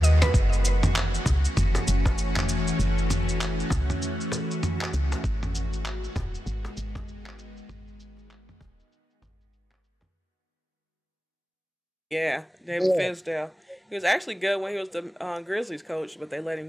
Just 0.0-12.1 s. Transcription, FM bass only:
0, 0, Header, 1, 2, 480
1, 0, Start_track
1, 0, Tempo, 612245
1, 266, Time_signature, 4, 2, 24, 8
1, 9491, End_track
2, 0, Start_track
2, 0, Title_t, "FM bass"
2, 0, Program_c, 0, 39
2, 0, Note_on_c, 0, 39, 110
2, 205, Note_off_c, 0, 39, 0
2, 267, Note_on_c, 0, 30, 101
2, 926, Note_off_c, 0, 30, 0
2, 987, Note_on_c, 0, 37, 91
2, 1150, Note_off_c, 0, 37, 0
2, 1230, Note_on_c, 0, 30, 103
2, 1392, Note_off_c, 0, 30, 0
2, 1473, Note_on_c, 0, 30, 86
2, 2128, Note_off_c, 0, 30, 0
2, 2189, Note_on_c, 0, 30, 99
2, 2847, Note_off_c, 0, 30, 0
2, 2909, Note_on_c, 0, 37, 101
2, 3071, Note_off_c, 0, 37, 0
2, 3870, Note_on_c, 0, 37, 83
2, 4031, Note_off_c, 0, 37, 0
2, 4106, Note_on_c, 0, 32, 98
2, 4765, Note_off_c, 0, 32, 0
2, 4828, Note_on_c, 0, 27, 94
2, 4990, Note_off_c, 0, 27, 0
2, 5066, Note_on_c, 0, 32, 102
2, 5230, Note_off_c, 0, 32, 0
2, 5309, Note_on_c, 0, 32, 82
2, 5966, Note_off_c, 0, 32, 0
2, 6030, Note_on_c, 0, 32, 97
2, 6687, Note_off_c, 0, 32, 0
2, 6749, Note_on_c, 0, 27, 93
2, 6911, Note_off_c, 0, 27, 0
2, 7228, Note_on_c, 0, 32, 88
2, 7886, Note_off_c, 0, 32, 0
2, 9491, End_track
0, 0, End_of_file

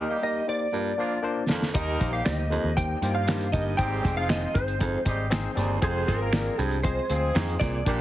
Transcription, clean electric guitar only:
0, 0, Header, 1, 2, 480
1, 0, Start_track
1, 0, Key_signature, -3, "major"
1, 0, Tempo, 509771
1, 1648, Time_signature, 4, 2, 24, 8
1, 7540, End_track
2, 0, Start_track
2, 0, Title_t, "Clean electric guitar"
2, 0, Program_c, 0, 27
2, 0, Note_on_c, 0, 75, 107
2, 208, Note_off_c, 0, 75, 0
2, 220, Note_on_c, 0, 75, 95
2, 457, Note_off_c, 0, 75, 0
2, 461, Note_on_c, 0, 74, 88
2, 1377, Note_off_c, 0, 74, 0
2, 1651, Note_on_c, 0, 75, 97
2, 1984, Note_off_c, 0, 75, 0
2, 2004, Note_on_c, 0, 77, 89
2, 2116, Note_off_c, 0, 77, 0
2, 2120, Note_on_c, 0, 75, 89
2, 2602, Note_off_c, 0, 75, 0
2, 2606, Note_on_c, 0, 79, 100
2, 2959, Note_off_c, 0, 79, 0
2, 2963, Note_on_c, 0, 77, 104
2, 3314, Note_off_c, 0, 77, 0
2, 3318, Note_on_c, 0, 75, 86
2, 3549, Note_off_c, 0, 75, 0
2, 3552, Note_on_c, 0, 79, 101
2, 3923, Note_off_c, 0, 79, 0
2, 3926, Note_on_c, 0, 77, 88
2, 4044, Note_off_c, 0, 77, 0
2, 4047, Note_on_c, 0, 75, 88
2, 4278, Note_on_c, 0, 72, 77
2, 4295, Note_off_c, 0, 75, 0
2, 4729, Note_off_c, 0, 72, 0
2, 5491, Note_on_c, 0, 68, 82
2, 5721, Note_off_c, 0, 68, 0
2, 5725, Note_on_c, 0, 70, 92
2, 6224, Note_off_c, 0, 70, 0
2, 6224, Note_on_c, 0, 68, 92
2, 6407, Note_off_c, 0, 68, 0
2, 6435, Note_on_c, 0, 72, 89
2, 7148, Note_off_c, 0, 72, 0
2, 7152, Note_on_c, 0, 74, 92
2, 7540, Note_off_c, 0, 74, 0
2, 7540, End_track
0, 0, End_of_file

